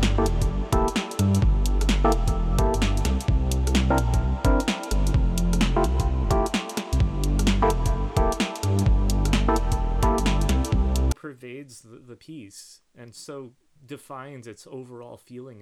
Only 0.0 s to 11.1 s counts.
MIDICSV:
0, 0, Header, 1, 5, 480
1, 0, Start_track
1, 0, Tempo, 465116
1, 1468, Time_signature, 4, 2, 24, 8
1, 11479, End_track
2, 0, Start_track
2, 0, Title_t, "Ambient pad"
2, 0, Program_c, 0, 92
2, 0, Note_on_c, 0, 64, 82
2, 0, Note_on_c, 0, 69, 82
2, 0, Note_on_c, 0, 74, 83
2, 0, Note_on_c, 0, 79, 75
2, 5297, Note_off_c, 0, 64, 0
2, 5306, Note_off_c, 0, 74, 0
2, 5308, Note_off_c, 0, 69, 0
2, 5308, Note_off_c, 0, 79, 0
2, 5310, Note_on_c, 0, 64, 83
2, 5630, Note_on_c, 0, 69, 85
2, 5772, Note_on_c, 0, 74, 75
2, 6210, Note_on_c, 0, 79, 74
2, 11479, Note_off_c, 0, 64, 0
2, 11479, Note_off_c, 0, 69, 0
2, 11479, Note_off_c, 0, 74, 0
2, 11479, Note_off_c, 0, 79, 0
2, 11479, End_track
3, 0, Start_track
3, 0, Title_t, "Synth stab"
3, 0, Program_c, 1, 62
3, 189, Note_on_c, 1, 58, 94
3, 189, Note_on_c, 1, 64, 84
3, 189, Note_on_c, 1, 67, 82
3, 189, Note_on_c, 1, 69, 101
3, 268, Note_off_c, 1, 58, 0
3, 268, Note_off_c, 1, 64, 0
3, 268, Note_off_c, 1, 67, 0
3, 268, Note_off_c, 1, 69, 0
3, 749, Note_on_c, 1, 58, 81
3, 749, Note_on_c, 1, 64, 77
3, 749, Note_on_c, 1, 67, 78
3, 749, Note_on_c, 1, 69, 92
3, 908, Note_off_c, 1, 58, 0
3, 908, Note_off_c, 1, 64, 0
3, 908, Note_off_c, 1, 67, 0
3, 908, Note_off_c, 1, 69, 0
3, 2110, Note_on_c, 1, 58, 90
3, 2110, Note_on_c, 1, 64, 85
3, 2110, Note_on_c, 1, 67, 85
3, 2110, Note_on_c, 1, 69, 99
3, 2188, Note_off_c, 1, 58, 0
3, 2189, Note_off_c, 1, 64, 0
3, 2189, Note_off_c, 1, 67, 0
3, 2189, Note_off_c, 1, 69, 0
3, 2670, Note_on_c, 1, 58, 83
3, 2670, Note_on_c, 1, 64, 76
3, 2670, Note_on_c, 1, 67, 76
3, 2670, Note_on_c, 1, 69, 93
3, 2828, Note_off_c, 1, 58, 0
3, 2828, Note_off_c, 1, 64, 0
3, 2828, Note_off_c, 1, 67, 0
3, 2829, Note_off_c, 1, 69, 0
3, 4029, Note_on_c, 1, 62, 83
3, 4029, Note_on_c, 1, 64, 85
3, 4029, Note_on_c, 1, 70, 102
3, 4030, Note_on_c, 1, 60, 91
3, 4108, Note_off_c, 1, 60, 0
3, 4108, Note_off_c, 1, 62, 0
3, 4108, Note_off_c, 1, 64, 0
3, 4108, Note_off_c, 1, 70, 0
3, 4588, Note_on_c, 1, 60, 84
3, 4588, Note_on_c, 1, 64, 74
3, 4589, Note_on_c, 1, 62, 78
3, 4589, Note_on_c, 1, 70, 93
3, 4747, Note_off_c, 1, 64, 0
3, 4748, Note_off_c, 1, 60, 0
3, 4748, Note_off_c, 1, 62, 0
3, 4748, Note_off_c, 1, 70, 0
3, 5948, Note_on_c, 1, 57, 91
3, 5948, Note_on_c, 1, 64, 83
3, 5948, Note_on_c, 1, 65, 86
3, 5948, Note_on_c, 1, 67, 100
3, 6027, Note_off_c, 1, 57, 0
3, 6027, Note_off_c, 1, 64, 0
3, 6027, Note_off_c, 1, 65, 0
3, 6028, Note_off_c, 1, 67, 0
3, 6507, Note_on_c, 1, 67, 93
3, 6508, Note_on_c, 1, 57, 85
3, 6508, Note_on_c, 1, 64, 76
3, 6508, Note_on_c, 1, 65, 75
3, 6667, Note_off_c, 1, 57, 0
3, 6667, Note_off_c, 1, 64, 0
3, 6667, Note_off_c, 1, 65, 0
3, 6667, Note_off_c, 1, 67, 0
3, 7867, Note_on_c, 1, 58, 91
3, 7867, Note_on_c, 1, 64, 87
3, 7867, Note_on_c, 1, 67, 86
3, 7867, Note_on_c, 1, 69, 101
3, 7947, Note_off_c, 1, 58, 0
3, 7947, Note_off_c, 1, 64, 0
3, 7947, Note_off_c, 1, 67, 0
3, 7947, Note_off_c, 1, 69, 0
3, 8428, Note_on_c, 1, 58, 85
3, 8428, Note_on_c, 1, 64, 78
3, 8428, Note_on_c, 1, 67, 77
3, 8428, Note_on_c, 1, 69, 94
3, 8587, Note_off_c, 1, 58, 0
3, 8587, Note_off_c, 1, 64, 0
3, 8587, Note_off_c, 1, 67, 0
3, 8587, Note_off_c, 1, 69, 0
3, 9788, Note_on_c, 1, 64, 82
3, 9788, Note_on_c, 1, 69, 98
3, 9789, Note_on_c, 1, 58, 90
3, 9789, Note_on_c, 1, 67, 82
3, 9867, Note_off_c, 1, 64, 0
3, 9867, Note_off_c, 1, 69, 0
3, 9868, Note_off_c, 1, 58, 0
3, 9868, Note_off_c, 1, 67, 0
3, 10347, Note_on_c, 1, 58, 84
3, 10347, Note_on_c, 1, 67, 77
3, 10348, Note_on_c, 1, 64, 77
3, 10348, Note_on_c, 1, 69, 92
3, 10507, Note_off_c, 1, 58, 0
3, 10507, Note_off_c, 1, 67, 0
3, 10507, Note_off_c, 1, 69, 0
3, 10508, Note_off_c, 1, 64, 0
3, 11479, End_track
4, 0, Start_track
4, 0, Title_t, "Detuned saw bass"
4, 0, Program_c, 2, 39
4, 0, Note_on_c, 2, 31, 93
4, 270, Note_on_c, 2, 28, 96
4, 285, Note_off_c, 2, 31, 0
4, 508, Note_on_c, 2, 31, 99
4, 523, Note_off_c, 2, 28, 0
4, 631, Note_off_c, 2, 31, 0
4, 747, Note_on_c, 2, 26, 94
4, 871, Note_off_c, 2, 26, 0
4, 1227, Note_on_c, 2, 43, 93
4, 1430, Note_off_c, 2, 43, 0
4, 1468, Note_on_c, 2, 31, 96
4, 2188, Note_on_c, 2, 28, 96
4, 2203, Note_off_c, 2, 31, 0
4, 2588, Note_on_c, 2, 31, 91
4, 2603, Note_off_c, 2, 28, 0
4, 2754, Note_off_c, 2, 31, 0
4, 2828, Note_on_c, 2, 31, 83
4, 3118, Note_off_c, 2, 31, 0
4, 3148, Note_on_c, 2, 36, 105
4, 3271, Note_off_c, 2, 36, 0
4, 3388, Note_on_c, 2, 36, 97
4, 4110, Note_on_c, 2, 34, 95
4, 4126, Note_off_c, 2, 36, 0
4, 4350, Note_on_c, 2, 36, 101
4, 4365, Note_off_c, 2, 34, 0
4, 4472, Note_off_c, 2, 36, 0
4, 4588, Note_on_c, 2, 31, 95
4, 4711, Note_off_c, 2, 31, 0
4, 5068, Note_on_c, 2, 31, 93
4, 5271, Note_off_c, 2, 31, 0
4, 5308, Note_on_c, 2, 29, 95
4, 6026, Note_on_c, 2, 36, 98
4, 6042, Note_off_c, 2, 29, 0
4, 6428, Note_on_c, 2, 29, 91
4, 6444, Note_off_c, 2, 36, 0
4, 6594, Note_off_c, 2, 29, 0
4, 7146, Note_on_c, 2, 36, 83
4, 7208, Note_off_c, 2, 36, 0
4, 7226, Note_on_c, 2, 31, 96
4, 7949, Note_on_c, 2, 28, 97
4, 7964, Note_off_c, 2, 31, 0
4, 8187, Note_on_c, 2, 31, 101
4, 8203, Note_off_c, 2, 28, 0
4, 8310, Note_off_c, 2, 31, 0
4, 8426, Note_on_c, 2, 26, 95
4, 8550, Note_off_c, 2, 26, 0
4, 8907, Note_on_c, 2, 43, 92
4, 9110, Note_off_c, 2, 43, 0
4, 9146, Note_on_c, 2, 31, 98
4, 9868, Note_on_c, 2, 28, 95
4, 9884, Note_off_c, 2, 31, 0
4, 10268, Note_on_c, 2, 31, 89
4, 10283, Note_off_c, 2, 28, 0
4, 10434, Note_off_c, 2, 31, 0
4, 10509, Note_on_c, 2, 31, 81
4, 10798, Note_off_c, 2, 31, 0
4, 10828, Note_on_c, 2, 36, 106
4, 10951, Note_off_c, 2, 36, 0
4, 11067, Note_on_c, 2, 36, 97
4, 11479, Note_off_c, 2, 36, 0
4, 11479, End_track
5, 0, Start_track
5, 0, Title_t, "Drums"
5, 28, Note_on_c, 9, 38, 116
5, 131, Note_off_c, 9, 38, 0
5, 269, Note_on_c, 9, 42, 105
5, 372, Note_off_c, 9, 42, 0
5, 428, Note_on_c, 9, 36, 58
5, 429, Note_on_c, 9, 42, 62
5, 531, Note_off_c, 9, 36, 0
5, 532, Note_off_c, 9, 42, 0
5, 748, Note_on_c, 9, 36, 100
5, 749, Note_on_c, 9, 42, 107
5, 851, Note_off_c, 9, 36, 0
5, 853, Note_off_c, 9, 42, 0
5, 909, Note_on_c, 9, 42, 62
5, 989, Note_on_c, 9, 38, 113
5, 1012, Note_off_c, 9, 42, 0
5, 1092, Note_off_c, 9, 38, 0
5, 1149, Note_on_c, 9, 42, 50
5, 1229, Note_off_c, 9, 42, 0
5, 1229, Note_on_c, 9, 37, 56
5, 1229, Note_on_c, 9, 42, 108
5, 1333, Note_off_c, 9, 37, 0
5, 1333, Note_off_c, 9, 42, 0
5, 1389, Note_on_c, 9, 42, 64
5, 1468, Note_on_c, 9, 36, 120
5, 1492, Note_off_c, 9, 42, 0
5, 1571, Note_off_c, 9, 36, 0
5, 1709, Note_on_c, 9, 42, 103
5, 1812, Note_off_c, 9, 42, 0
5, 1870, Note_on_c, 9, 37, 58
5, 1870, Note_on_c, 9, 42, 63
5, 1949, Note_on_c, 9, 38, 122
5, 1973, Note_off_c, 9, 37, 0
5, 1973, Note_off_c, 9, 42, 0
5, 2052, Note_off_c, 9, 38, 0
5, 2189, Note_on_c, 9, 42, 99
5, 2292, Note_off_c, 9, 42, 0
5, 2348, Note_on_c, 9, 36, 62
5, 2349, Note_on_c, 9, 42, 62
5, 2451, Note_off_c, 9, 36, 0
5, 2452, Note_off_c, 9, 42, 0
5, 2668, Note_on_c, 9, 36, 107
5, 2668, Note_on_c, 9, 42, 106
5, 2771, Note_off_c, 9, 42, 0
5, 2772, Note_off_c, 9, 36, 0
5, 2828, Note_on_c, 9, 42, 62
5, 2907, Note_on_c, 9, 38, 118
5, 2931, Note_off_c, 9, 42, 0
5, 3011, Note_off_c, 9, 38, 0
5, 3068, Note_on_c, 9, 42, 50
5, 3148, Note_off_c, 9, 42, 0
5, 3148, Note_on_c, 9, 37, 57
5, 3148, Note_on_c, 9, 38, 64
5, 3148, Note_on_c, 9, 42, 108
5, 3251, Note_off_c, 9, 37, 0
5, 3251, Note_off_c, 9, 38, 0
5, 3251, Note_off_c, 9, 42, 0
5, 3308, Note_on_c, 9, 42, 61
5, 3388, Note_on_c, 9, 36, 121
5, 3411, Note_off_c, 9, 42, 0
5, 3491, Note_off_c, 9, 36, 0
5, 3628, Note_on_c, 9, 42, 103
5, 3731, Note_off_c, 9, 42, 0
5, 3789, Note_on_c, 9, 37, 57
5, 3789, Note_on_c, 9, 42, 63
5, 3868, Note_on_c, 9, 38, 123
5, 3892, Note_off_c, 9, 37, 0
5, 3892, Note_off_c, 9, 42, 0
5, 3971, Note_off_c, 9, 38, 0
5, 4108, Note_on_c, 9, 42, 97
5, 4211, Note_off_c, 9, 42, 0
5, 4268, Note_on_c, 9, 36, 63
5, 4269, Note_on_c, 9, 42, 59
5, 4372, Note_off_c, 9, 36, 0
5, 4372, Note_off_c, 9, 42, 0
5, 4588, Note_on_c, 9, 36, 107
5, 4588, Note_on_c, 9, 42, 103
5, 4691, Note_off_c, 9, 36, 0
5, 4692, Note_off_c, 9, 42, 0
5, 4748, Note_on_c, 9, 42, 63
5, 4828, Note_on_c, 9, 38, 122
5, 4852, Note_off_c, 9, 42, 0
5, 4931, Note_off_c, 9, 38, 0
5, 4989, Note_on_c, 9, 42, 49
5, 5069, Note_off_c, 9, 42, 0
5, 5069, Note_on_c, 9, 37, 56
5, 5069, Note_on_c, 9, 42, 101
5, 5172, Note_off_c, 9, 37, 0
5, 5172, Note_off_c, 9, 42, 0
5, 5229, Note_on_c, 9, 42, 62
5, 5308, Note_on_c, 9, 36, 119
5, 5333, Note_off_c, 9, 42, 0
5, 5411, Note_off_c, 9, 36, 0
5, 5549, Note_on_c, 9, 42, 101
5, 5652, Note_off_c, 9, 42, 0
5, 5709, Note_on_c, 9, 37, 55
5, 5709, Note_on_c, 9, 42, 63
5, 5788, Note_on_c, 9, 38, 123
5, 5812, Note_off_c, 9, 37, 0
5, 5812, Note_off_c, 9, 42, 0
5, 5891, Note_off_c, 9, 38, 0
5, 6029, Note_on_c, 9, 42, 96
5, 6132, Note_off_c, 9, 42, 0
5, 6188, Note_on_c, 9, 36, 61
5, 6189, Note_on_c, 9, 42, 61
5, 6291, Note_off_c, 9, 36, 0
5, 6292, Note_off_c, 9, 42, 0
5, 6507, Note_on_c, 9, 36, 107
5, 6509, Note_on_c, 9, 42, 98
5, 6610, Note_off_c, 9, 36, 0
5, 6612, Note_off_c, 9, 42, 0
5, 6669, Note_on_c, 9, 42, 62
5, 6748, Note_on_c, 9, 38, 116
5, 6772, Note_off_c, 9, 42, 0
5, 6851, Note_off_c, 9, 38, 0
5, 6908, Note_on_c, 9, 42, 50
5, 6989, Note_off_c, 9, 42, 0
5, 6989, Note_on_c, 9, 37, 54
5, 6989, Note_on_c, 9, 38, 62
5, 6989, Note_on_c, 9, 42, 101
5, 7092, Note_off_c, 9, 37, 0
5, 7092, Note_off_c, 9, 38, 0
5, 7092, Note_off_c, 9, 42, 0
5, 7149, Note_on_c, 9, 42, 62
5, 7227, Note_on_c, 9, 36, 117
5, 7252, Note_off_c, 9, 42, 0
5, 7330, Note_off_c, 9, 36, 0
5, 7468, Note_on_c, 9, 42, 100
5, 7571, Note_off_c, 9, 42, 0
5, 7629, Note_on_c, 9, 37, 53
5, 7629, Note_on_c, 9, 42, 66
5, 7707, Note_on_c, 9, 38, 120
5, 7732, Note_off_c, 9, 37, 0
5, 7732, Note_off_c, 9, 42, 0
5, 7811, Note_off_c, 9, 38, 0
5, 7948, Note_on_c, 9, 42, 96
5, 8051, Note_off_c, 9, 42, 0
5, 8107, Note_on_c, 9, 36, 58
5, 8108, Note_on_c, 9, 42, 64
5, 8210, Note_off_c, 9, 36, 0
5, 8211, Note_off_c, 9, 42, 0
5, 8427, Note_on_c, 9, 36, 103
5, 8428, Note_on_c, 9, 42, 98
5, 8530, Note_off_c, 9, 36, 0
5, 8531, Note_off_c, 9, 42, 0
5, 8589, Note_on_c, 9, 42, 67
5, 8669, Note_on_c, 9, 38, 117
5, 8692, Note_off_c, 9, 42, 0
5, 8772, Note_off_c, 9, 38, 0
5, 8829, Note_on_c, 9, 42, 52
5, 8909, Note_off_c, 9, 42, 0
5, 8909, Note_on_c, 9, 37, 52
5, 8909, Note_on_c, 9, 42, 100
5, 9012, Note_off_c, 9, 37, 0
5, 9012, Note_off_c, 9, 42, 0
5, 9069, Note_on_c, 9, 42, 65
5, 9147, Note_on_c, 9, 36, 114
5, 9172, Note_off_c, 9, 42, 0
5, 9250, Note_off_c, 9, 36, 0
5, 9389, Note_on_c, 9, 42, 107
5, 9492, Note_off_c, 9, 42, 0
5, 9550, Note_on_c, 9, 37, 54
5, 9550, Note_on_c, 9, 42, 70
5, 9629, Note_on_c, 9, 38, 115
5, 9653, Note_off_c, 9, 37, 0
5, 9653, Note_off_c, 9, 42, 0
5, 9732, Note_off_c, 9, 38, 0
5, 9868, Note_on_c, 9, 42, 100
5, 9971, Note_off_c, 9, 42, 0
5, 10027, Note_on_c, 9, 36, 58
5, 10028, Note_on_c, 9, 42, 67
5, 10131, Note_off_c, 9, 36, 0
5, 10132, Note_off_c, 9, 42, 0
5, 10347, Note_on_c, 9, 36, 98
5, 10347, Note_on_c, 9, 42, 103
5, 10450, Note_off_c, 9, 36, 0
5, 10451, Note_off_c, 9, 42, 0
5, 10508, Note_on_c, 9, 42, 69
5, 10587, Note_on_c, 9, 38, 109
5, 10611, Note_off_c, 9, 42, 0
5, 10690, Note_off_c, 9, 38, 0
5, 10747, Note_on_c, 9, 42, 54
5, 10827, Note_off_c, 9, 42, 0
5, 10827, Note_on_c, 9, 37, 52
5, 10827, Note_on_c, 9, 38, 59
5, 10827, Note_on_c, 9, 42, 103
5, 10930, Note_off_c, 9, 37, 0
5, 10930, Note_off_c, 9, 38, 0
5, 10930, Note_off_c, 9, 42, 0
5, 10987, Note_on_c, 9, 42, 68
5, 11067, Note_on_c, 9, 36, 113
5, 11090, Note_off_c, 9, 42, 0
5, 11170, Note_off_c, 9, 36, 0
5, 11307, Note_on_c, 9, 42, 109
5, 11410, Note_off_c, 9, 42, 0
5, 11479, End_track
0, 0, End_of_file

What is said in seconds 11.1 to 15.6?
pervades the, the piece and so defines its overall feeling